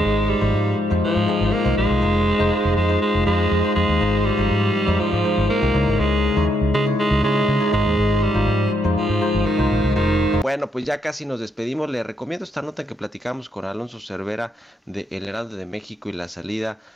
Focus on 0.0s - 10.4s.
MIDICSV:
0, 0, Header, 1, 5, 480
1, 0, Start_track
1, 0, Key_signature, -4, "major"
1, 0, Tempo, 495868
1, 43, Time_signature, 4, 2, 24, 8
1, 10085, End_track
2, 0, Start_track
2, 0, Title_t, "Tine electric piano"
2, 0, Program_c, 0, 4
2, 0, Note_on_c, 0, 44, 64
2, 0, Note_on_c, 0, 56, 79
2, 0, Note_on_c, 0, 63, 72
2, 0, Note_on_c, 0, 65, 73
2, 0, Note_on_c, 0, 72, 86
2, 3, Control_c, 0, 64, 127
2, 291, Note_off_c, 0, 56, 0
2, 293, Note_off_c, 0, 63, 0
2, 294, Note_off_c, 0, 65, 0
2, 297, Note_off_c, 0, 72, 0
2, 392, Note_on_c, 0, 53, 74
2, 395, Note_on_c, 0, 63, 63
2, 401, Note_on_c, 0, 65, 67
2, 404, Note_on_c, 0, 72, 83
2, 482, Note_off_c, 0, 44, 0
2, 792, Note_off_c, 0, 53, 0
2, 793, Note_off_c, 0, 63, 0
2, 796, Note_off_c, 0, 65, 0
2, 797, Note_off_c, 0, 72, 0
2, 871, Note_on_c, 0, 56, 69
2, 875, Note_on_c, 0, 63, 64
2, 880, Note_on_c, 0, 65, 64
2, 883, Note_on_c, 0, 72, 75
2, 1172, Note_off_c, 0, 56, 0
2, 1174, Note_off_c, 0, 63, 0
2, 1177, Note_off_c, 0, 65, 0
2, 1178, Note_off_c, 0, 72, 0
2, 1230, Note_on_c, 0, 56, 74
2, 1234, Note_on_c, 0, 63, 64
2, 1239, Note_on_c, 0, 65, 67
2, 1243, Note_on_c, 0, 68, 74
2, 1532, Note_off_c, 0, 56, 0
2, 1534, Note_off_c, 0, 63, 0
2, 1536, Note_off_c, 0, 65, 0
2, 1538, Note_off_c, 0, 68, 0
2, 1589, Note_on_c, 0, 56, 66
2, 1593, Note_on_c, 0, 63, 65
2, 1597, Note_on_c, 0, 65, 63
2, 1601, Note_on_c, 0, 72, 75
2, 1891, Note_off_c, 0, 56, 0
2, 1894, Note_off_c, 0, 63, 0
2, 1895, Note_off_c, 0, 65, 0
2, 1897, Note_off_c, 0, 72, 0
2, 1950, Note_on_c, 0, 56, 67
2, 1953, Note_on_c, 0, 63, 64
2, 1957, Note_on_c, 0, 65, 62
2, 1960, Note_on_c, 0, 72, 75
2, 1977, Control_c, 0, 64, 0
2, 2142, Control_c, 0, 64, 127
2, 2252, Note_off_c, 0, 56, 0
2, 2253, Note_off_c, 0, 63, 0
2, 2255, Note_off_c, 0, 65, 0
2, 2257, Note_off_c, 0, 72, 0
2, 2309, Note_on_c, 0, 56, 84
2, 2313, Note_on_c, 0, 63, 81
2, 2319, Note_on_c, 0, 65, 75
2, 2322, Note_on_c, 0, 72, 94
2, 2710, Note_off_c, 0, 56, 0
2, 2712, Note_off_c, 0, 63, 0
2, 2715, Note_off_c, 0, 65, 0
2, 2716, Note_off_c, 0, 72, 0
2, 2793, Note_on_c, 0, 56, 67
2, 2797, Note_on_c, 0, 63, 64
2, 2799, Note_on_c, 0, 65, 66
2, 2803, Note_on_c, 0, 72, 79
2, 3093, Note_off_c, 0, 56, 0
2, 3095, Note_off_c, 0, 63, 0
2, 3096, Note_off_c, 0, 65, 0
2, 3098, Note_off_c, 0, 72, 0
2, 3154, Note_on_c, 0, 56, 72
2, 3158, Note_on_c, 0, 63, 65
2, 3162, Note_on_c, 0, 65, 66
2, 3165, Note_on_c, 0, 72, 78
2, 3454, Note_off_c, 0, 56, 0
2, 3456, Note_off_c, 0, 63, 0
2, 3458, Note_off_c, 0, 65, 0
2, 3459, Note_off_c, 0, 72, 0
2, 3517, Note_on_c, 0, 56, 66
2, 3520, Note_on_c, 0, 63, 62
2, 3525, Note_on_c, 0, 65, 61
2, 3528, Note_on_c, 0, 72, 76
2, 3815, Note_off_c, 0, 56, 0
2, 3817, Note_off_c, 0, 63, 0
2, 3819, Note_off_c, 0, 65, 0
2, 3821, Note_off_c, 0, 72, 0
2, 3872, Note_on_c, 0, 56, 72
2, 3877, Note_on_c, 0, 63, 62
2, 3879, Note_on_c, 0, 44, 63
2, 3881, Note_on_c, 0, 65, 66
2, 3885, Note_on_c, 0, 72, 77
2, 3893, Control_c, 0, 64, 0
2, 4083, Control_c, 0, 64, 127
2, 4173, Note_off_c, 0, 56, 0
2, 4175, Note_off_c, 0, 63, 0
2, 4177, Note_off_c, 0, 65, 0
2, 4179, Note_off_c, 0, 72, 0
2, 4232, Note_on_c, 0, 53, 72
2, 4236, Note_on_c, 0, 63, 68
2, 4239, Note_on_c, 0, 65, 65
2, 4245, Note_on_c, 0, 72, 81
2, 4562, Note_off_c, 0, 44, 0
2, 4631, Note_off_c, 0, 53, 0
2, 4633, Note_off_c, 0, 63, 0
2, 4635, Note_off_c, 0, 65, 0
2, 4638, Note_off_c, 0, 72, 0
2, 4711, Note_on_c, 0, 56, 70
2, 4716, Note_on_c, 0, 63, 66
2, 4718, Note_on_c, 0, 65, 67
2, 4722, Note_on_c, 0, 72, 76
2, 5012, Note_off_c, 0, 56, 0
2, 5015, Note_off_c, 0, 63, 0
2, 5016, Note_off_c, 0, 65, 0
2, 5018, Note_off_c, 0, 72, 0
2, 5073, Note_on_c, 0, 56, 68
2, 5078, Note_on_c, 0, 63, 63
2, 5083, Note_on_c, 0, 65, 62
2, 5085, Note_on_c, 0, 72, 80
2, 5373, Note_off_c, 0, 56, 0
2, 5376, Note_off_c, 0, 63, 0
2, 5378, Note_off_c, 0, 65, 0
2, 5380, Note_off_c, 0, 72, 0
2, 5433, Note_on_c, 0, 56, 68
2, 5437, Note_on_c, 0, 63, 62
2, 5441, Note_on_c, 0, 65, 65
2, 5446, Note_on_c, 0, 67, 70
2, 5540, Note_off_c, 0, 56, 0
2, 5543, Note_off_c, 0, 63, 0
2, 5552, Note_on_c, 0, 56, 78
2, 5555, Note_on_c, 0, 63, 73
2, 5557, Note_on_c, 0, 49, 66
2, 5559, Note_on_c, 0, 64, 69
2, 5562, Note_off_c, 0, 65, 0
2, 5563, Note_on_c, 0, 73, 83
2, 5564, Note_off_c, 0, 67, 0
2, 5576, Control_c, 0, 64, 0
2, 5729, Control_c, 0, 64, 127
2, 6050, Note_off_c, 0, 56, 0
2, 6051, Note_off_c, 0, 63, 0
2, 6053, Note_off_c, 0, 64, 0
2, 6055, Note_off_c, 0, 73, 0
2, 6154, Note_on_c, 0, 56, 72
2, 6159, Note_on_c, 0, 63, 67
2, 6161, Note_on_c, 0, 64, 63
2, 6166, Note_on_c, 0, 73, 78
2, 6241, Note_off_c, 0, 49, 0
2, 6552, Note_off_c, 0, 56, 0
2, 6555, Note_off_c, 0, 63, 0
2, 6556, Note_off_c, 0, 64, 0
2, 6558, Note_off_c, 0, 73, 0
2, 6634, Note_on_c, 0, 56, 72
2, 6639, Note_on_c, 0, 63, 63
2, 6643, Note_on_c, 0, 64, 62
2, 6646, Note_on_c, 0, 73, 80
2, 6934, Note_off_c, 0, 56, 0
2, 6936, Note_off_c, 0, 63, 0
2, 6938, Note_off_c, 0, 64, 0
2, 6940, Note_off_c, 0, 73, 0
2, 6994, Note_on_c, 0, 56, 71
2, 6998, Note_on_c, 0, 63, 64
2, 7002, Note_on_c, 0, 64, 63
2, 7007, Note_on_c, 0, 73, 84
2, 7294, Note_off_c, 0, 56, 0
2, 7296, Note_off_c, 0, 63, 0
2, 7298, Note_off_c, 0, 64, 0
2, 7300, Note_off_c, 0, 73, 0
2, 7354, Note_on_c, 0, 56, 67
2, 7358, Note_on_c, 0, 63, 64
2, 7362, Note_on_c, 0, 64, 63
2, 7367, Note_on_c, 0, 73, 78
2, 7460, Note_off_c, 0, 56, 0
2, 7465, Note_off_c, 0, 63, 0
2, 7472, Note_on_c, 0, 56, 80
2, 7477, Note_on_c, 0, 63, 74
2, 7478, Note_on_c, 0, 44, 68
2, 7481, Note_on_c, 0, 65, 70
2, 7482, Note_off_c, 0, 64, 0
2, 7484, Note_on_c, 0, 72, 87
2, 7485, Note_off_c, 0, 73, 0
2, 7493, Control_c, 0, 64, 0
2, 7685, Control_c, 0, 64, 127
2, 7970, Note_off_c, 0, 56, 0
2, 7972, Note_off_c, 0, 63, 0
2, 7974, Note_off_c, 0, 65, 0
2, 7976, Note_off_c, 0, 72, 0
2, 8072, Note_on_c, 0, 53, 72
2, 8076, Note_on_c, 0, 63, 69
2, 8080, Note_on_c, 0, 65, 67
2, 8082, Note_on_c, 0, 72, 82
2, 8161, Note_off_c, 0, 44, 0
2, 8471, Note_off_c, 0, 53, 0
2, 8473, Note_off_c, 0, 63, 0
2, 8476, Note_off_c, 0, 65, 0
2, 8476, Note_off_c, 0, 72, 0
2, 8556, Note_on_c, 0, 56, 69
2, 8558, Note_on_c, 0, 63, 66
2, 8565, Note_on_c, 0, 65, 62
2, 8567, Note_on_c, 0, 72, 79
2, 8855, Note_off_c, 0, 56, 0
2, 8856, Note_off_c, 0, 63, 0
2, 8859, Note_off_c, 0, 65, 0
2, 8860, Note_off_c, 0, 72, 0
2, 8912, Note_on_c, 0, 56, 76
2, 8915, Note_on_c, 0, 63, 65
2, 8920, Note_on_c, 0, 65, 65
2, 8924, Note_on_c, 0, 72, 80
2, 9213, Note_off_c, 0, 56, 0
2, 9214, Note_off_c, 0, 63, 0
2, 9217, Note_off_c, 0, 65, 0
2, 9219, Note_off_c, 0, 72, 0
2, 9275, Note_on_c, 0, 56, 66
2, 9279, Note_on_c, 0, 63, 63
2, 9283, Note_on_c, 0, 65, 63
2, 9286, Note_on_c, 0, 72, 77
2, 9574, Note_off_c, 0, 56, 0
2, 9576, Note_off_c, 0, 63, 0
2, 9578, Note_off_c, 0, 65, 0
2, 9580, Note_off_c, 0, 72, 0
2, 9634, Note_on_c, 0, 56, 68
2, 9638, Note_on_c, 0, 63, 63
2, 9641, Note_on_c, 0, 65, 65
2, 9646, Note_on_c, 0, 72, 79
2, 9655, Control_c, 0, 64, 0
2, 9811, Control_c, 0, 64, 127
2, 9934, Note_off_c, 0, 56, 0
2, 9936, Note_off_c, 0, 63, 0
2, 9937, Note_off_c, 0, 65, 0
2, 9940, Note_off_c, 0, 72, 0
2, 9993, Note_on_c, 0, 56, 71
2, 9997, Note_on_c, 0, 63, 65
2, 10000, Note_on_c, 0, 65, 63
2, 10005, Note_on_c, 0, 72, 82
2, 10085, Note_off_c, 0, 56, 0
2, 10085, Note_off_c, 0, 63, 0
2, 10085, Note_off_c, 0, 65, 0
2, 10085, Note_off_c, 0, 72, 0
2, 10085, End_track
3, 0, Start_track
3, 0, Title_t, "Alto saxophone"
3, 0, Program_c, 1, 65
3, 0, Note_on_c, 1, 56, 98
3, 283, Note_on_c, 1, 55, 89
3, 298, Note_off_c, 1, 56, 0
3, 741, Note_off_c, 1, 55, 0
3, 1004, Note_on_c, 1, 53, 101
3, 1479, Note_on_c, 1, 58, 102
3, 1493, Note_off_c, 1, 53, 0
3, 1712, Note_off_c, 1, 58, 0
3, 1718, Note_on_c, 1, 56, 110
3, 2641, Note_off_c, 1, 56, 0
3, 2673, Note_on_c, 1, 56, 92
3, 2900, Note_off_c, 1, 56, 0
3, 2919, Note_on_c, 1, 56, 98
3, 3143, Note_off_c, 1, 56, 0
3, 3156, Note_on_c, 1, 56, 101
3, 3605, Note_off_c, 1, 56, 0
3, 3630, Note_on_c, 1, 56, 96
3, 4117, Note_on_c, 1, 55, 107
3, 4132, Note_off_c, 1, 56, 0
3, 4836, Note_on_c, 1, 53, 91
3, 4851, Note_off_c, 1, 55, 0
3, 5312, Note_off_c, 1, 53, 0
3, 5318, Note_on_c, 1, 58, 100
3, 5801, Note_on_c, 1, 56, 88
3, 5816, Note_off_c, 1, 58, 0
3, 6260, Note_off_c, 1, 56, 0
3, 6527, Note_on_c, 1, 56, 101
3, 6634, Note_off_c, 1, 56, 0
3, 6771, Note_on_c, 1, 56, 108
3, 6990, Note_off_c, 1, 56, 0
3, 7005, Note_on_c, 1, 56, 112
3, 7450, Note_off_c, 1, 56, 0
3, 7487, Note_on_c, 1, 56, 109
3, 7965, Note_on_c, 1, 55, 94
3, 7980, Note_off_c, 1, 56, 0
3, 8444, Note_off_c, 1, 55, 0
3, 8679, Note_on_c, 1, 53, 91
3, 9159, Note_on_c, 1, 51, 86
3, 9174, Note_off_c, 1, 53, 0
3, 9627, Note_off_c, 1, 51, 0
3, 9633, Note_on_c, 1, 51, 96
3, 10085, Note_off_c, 1, 51, 0
3, 10085, End_track
4, 0, Start_track
4, 0, Title_t, "Fingered electric bass"
4, 0, Program_c, 2, 33
4, 40, Note_on_c, 2, 32, 96
4, 311, Note_off_c, 2, 32, 0
4, 398, Note_on_c, 2, 32, 77
4, 490, Note_off_c, 2, 32, 0
4, 521, Note_on_c, 2, 44, 93
4, 702, Note_off_c, 2, 44, 0
4, 880, Note_on_c, 2, 41, 93
4, 971, Note_off_c, 2, 41, 0
4, 1119, Note_on_c, 2, 44, 100
4, 1210, Note_off_c, 2, 44, 0
4, 1358, Note_on_c, 2, 32, 80
4, 1450, Note_off_c, 2, 32, 0
4, 1598, Note_on_c, 2, 36, 86
4, 1690, Note_off_c, 2, 36, 0
4, 1716, Note_on_c, 2, 34, 82
4, 1809, Note_off_c, 2, 34, 0
4, 1839, Note_on_c, 2, 36, 90
4, 1930, Note_off_c, 2, 36, 0
4, 1959, Note_on_c, 2, 29, 97
4, 2230, Note_off_c, 2, 29, 0
4, 2318, Note_on_c, 2, 29, 82
4, 2409, Note_off_c, 2, 29, 0
4, 2560, Note_on_c, 2, 29, 91
4, 2651, Note_off_c, 2, 29, 0
4, 2681, Note_on_c, 2, 41, 96
4, 2862, Note_off_c, 2, 41, 0
4, 3043, Note_on_c, 2, 29, 91
4, 3133, Note_off_c, 2, 29, 0
4, 3163, Note_on_c, 2, 41, 92
4, 3342, Note_off_c, 2, 41, 0
4, 3400, Note_on_c, 2, 41, 93
4, 3491, Note_off_c, 2, 41, 0
4, 3640, Note_on_c, 2, 41, 84
4, 3731, Note_off_c, 2, 41, 0
4, 3759, Note_on_c, 2, 39, 83
4, 3850, Note_off_c, 2, 39, 0
4, 3878, Note_on_c, 2, 32, 97
4, 4150, Note_off_c, 2, 32, 0
4, 4240, Note_on_c, 2, 32, 79
4, 4331, Note_off_c, 2, 32, 0
4, 4358, Note_on_c, 2, 44, 97
4, 4540, Note_off_c, 2, 44, 0
4, 4716, Note_on_c, 2, 41, 86
4, 4808, Note_off_c, 2, 41, 0
4, 4958, Note_on_c, 2, 44, 98
4, 5049, Note_off_c, 2, 44, 0
4, 5201, Note_on_c, 2, 32, 84
4, 5291, Note_off_c, 2, 32, 0
4, 5440, Note_on_c, 2, 36, 90
4, 5531, Note_off_c, 2, 36, 0
4, 5559, Note_on_c, 2, 37, 97
4, 5650, Note_off_c, 2, 37, 0
4, 5680, Note_on_c, 2, 32, 83
4, 5771, Note_off_c, 2, 32, 0
4, 5799, Note_on_c, 2, 37, 103
4, 6070, Note_off_c, 2, 37, 0
4, 6159, Note_on_c, 2, 39, 84
4, 6250, Note_off_c, 2, 39, 0
4, 6397, Note_on_c, 2, 37, 93
4, 6489, Note_off_c, 2, 37, 0
4, 6519, Note_on_c, 2, 49, 89
4, 6700, Note_off_c, 2, 49, 0
4, 6878, Note_on_c, 2, 37, 96
4, 6969, Note_off_c, 2, 37, 0
4, 7000, Note_on_c, 2, 49, 92
4, 7181, Note_off_c, 2, 49, 0
4, 7240, Note_on_c, 2, 49, 94
4, 7331, Note_off_c, 2, 49, 0
4, 7481, Note_on_c, 2, 32, 99
4, 7571, Note_off_c, 2, 32, 0
4, 7599, Note_on_c, 2, 39, 88
4, 7690, Note_off_c, 2, 39, 0
4, 7721, Note_on_c, 2, 32, 103
4, 7991, Note_off_c, 2, 32, 0
4, 8078, Note_on_c, 2, 32, 81
4, 8197, Note_on_c, 2, 44, 100
4, 8211, Note_off_c, 2, 32, 0
4, 8379, Note_off_c, 2, 44, 0
4, 8560, Note_on_c, 2, 41, 84
4, 8651, Note_off_c, 2, 41, 0
4, 8798, Note_on_c, 2, 44, 93
4, 8889, Note_off_c, 2, 44, 0
4, 9039, Note_on_c, 2, 32, 93
4, 9130, Note_off_c, 2, 32, 0
4, 9279, Note_on_c, 2, 36, 84
4, 9370, Note_off_c, 2, 36, 0
4, 9399, Note_on_c, 2, 34, 85
4, 9490, Note_off_c, 2, 34, 0
4, 9521, Note_on_c, 2, 36, 88
4, 9611, Note_off_c, 2, 36, 0
4, 9640, Note_on_c, 2, 29, 94
4, 9911, Note_off_c, 2, 29, 0
4, 9999, Note_on_c, 2, 29, 87
4, 10085, Note_off_c, 2, 29, 0
4, 10085, End_track
5, 0, Start_track
5, 0, Title_t, "Muted fingered electric bass strokes"
5, 999, Note_on_c, 9, 29, 44
5, 1096, Note_off_c, 9, 29, 0
5, 4838, Note_on_c, 9, 29, 46
5, 4935, Note_off_c, 9, 29, 0
5, 8678, Note_on_c, 9, 29, 47
5, 8775, Note_off_c, 9, 29, 0
5, 10085, End_track
0, 0, End_of_file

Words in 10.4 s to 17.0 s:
Bueno, pues ya casi nos despedimos. Le recomiendo esta nota que platicamos con Alonso Cervera de El Heraldo de México y la salida